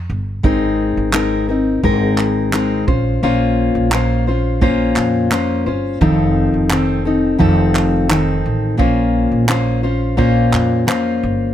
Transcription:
0.10 upright bass G1
0.43 upright bass G#1, steel-string acoustic guitar G#3 C4 D#4 A#4, kick
0.97 upright bass G#1
1.12 steel-string acoustic guitar G#3 C4 D#4 A#4, clap
1.49 steel-string acoustic guitar C4 D#4 A#4
1.83 upright bass G#1, steel-string acoustic guitar G#3 C4 D#4 A#4, kick
2.18 clap
2.53 steel-string acoustic guitar G#3 C4 D#4 A#4, clap
2.87 upright bass A#1, steel-string acoustic guitar C#4 F4 C5, kick
3.23 upright bass A#1, steel-string acoustic guitar A#2 A#3 C#4 F4 C5
3.75 upright bass A#1
3.92 steel-string acoustic guitar A#3 C#4 F4 C5, clap
4.27 steel-string acoustic guitar C#4 F4 C5
4.61 steel-string acoustic guitar A#2 A#3 C#4 F4 C5, kick
4.96 upright bass F2, clap
5.31 steel-string acoustic guitar A#3 C#4 F4 C5, clap
5.66 upright bass G1, steel-string acoustic guitar C#4 F4 C5
6.01 upright bass F1, steel-string acoustic guitar F2 D#3 F3 C4 D#4 A4, kick
6.54 upright bass F1
6.70 steel-string acoustic guitar D#3 C4 D#4 A4, clap
7.05 steel-string acoustic guitar D#3 C4 D#4 A4
7.38 upright bass F1, steel-string acoustic guitar F2 D#3 F3 C4 D#4 A4, kick
7.75 clap
8.09 steel-string acoustic guitar D#3 C4 D#4 A4, clap
8.46 upright bass A1
8.77 upright bass A#1, steel-string acoustic guitar A#2 A#3 C#4 F4 C5, kick
9.32 upright bass A#1
9.48 steel-string acoustic guitar A#3 C#4 F4 C5, clap
9.83 steel-string acoustic guitar C#4 F4 C5
10.17 steel-string acoustic guitar A#2 A#3 C#4 F4 C5, kick
10.53 upright bass F2, clap
10.87 steel-string acoustic guitar A#3 C#4 F4 C5, clap
11.23 upright bass G1

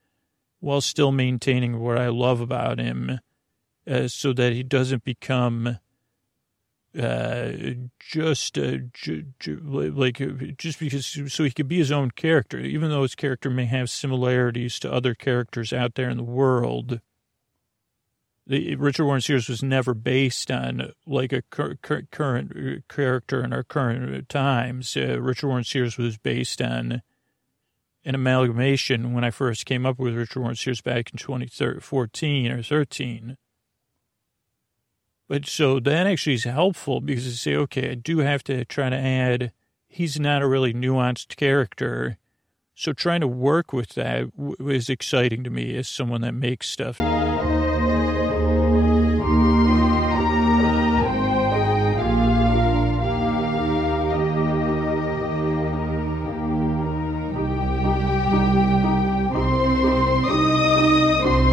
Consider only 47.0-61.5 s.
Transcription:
Already playing: cello section D#2, double bass section D#2, violin section G#4 D#5 F5, viola section A#4
47.39 cello section D#2, double bass section D#2, violin section D#4 C5 D#5, viola section C5
47.87 violin section G#4 D#5
48.30 cello section D#2, double bass section D#2, violin section D#4 C5, viola section G#4
48.78 violin section G#4 D#5
49.22 cello section D#2, double bass section D#2, violin section D#4 A#4 C6, viola section G4
49.69 viola section F4, violin section G4 D#5
50.13 double bass section D#2, cello section D#2, violin section D#4 A#4 A#5, viola section G4
50.61 violin section G4 D#5, viola section A#4
51.04 double bass section G#1, cello section G#2, violin section C4 C5 G5, viola section C5
51.50 violin section D#4 D#5, viola section G#4
51.98 double bass section A#1, cello section A#2, violin section F4 G#4 F5, viola section G4
52.49 violin section D4 A#4, viola section F4
53.01 double bass section D#2, cello section D#3, violin section A#3 G4 F5, viola section G4
53.59 violin section D#4 A#4
54.12 double bass section D#2, cello section D#3, violin section A#3 G4 D#5
54.69 violin section D#4 A#4
55.21 double bass section D#2, cello section D#3, violin section A#3 G4
55.75 violin section D#4 A#4
56.27 double bass section D#2, cello section D#3, violin section A#3 G4
56.84 violin section D#4 A#4
57.34 double bass section C2, cello section G3, viola section D#4 G4, violin section G4 G5
57.84 viola section D#4 G4
58.31 double bass section C2, viola section D#4 G4
58.83 viola section D#4 G4
59.33 double bass section C2, cello section C4, viola section D#4 G4, violin section C5 C6
59.82 viola section D#4 G4
60.28 double bass section C2, viola section D#4 G4, cello section D#4, violin section D#5 D#6
60.76 viola section D#4 G4
61.23 double bass section C2, cello section C4, viola section D4 F#4, violin section C5 C6

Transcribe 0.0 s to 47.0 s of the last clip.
while still maintaining what I love about him uh, so that he doesn't become uh, just uh, like just because so he could be his own character, even though his character may have similarities to other characters out there in the world. Richard Warren Sears was never based on like a cur- cur- current character in our current times. Uh, Richard Warren Sears was based on an amalgamation when I first came up with Richard Warren Sears back in 2014 or 13 but so that actually is helpful because you say, okay, I do have to try to add, he's not a really nuanced character. So trying to work with that was exciting to me as someone that makes stuff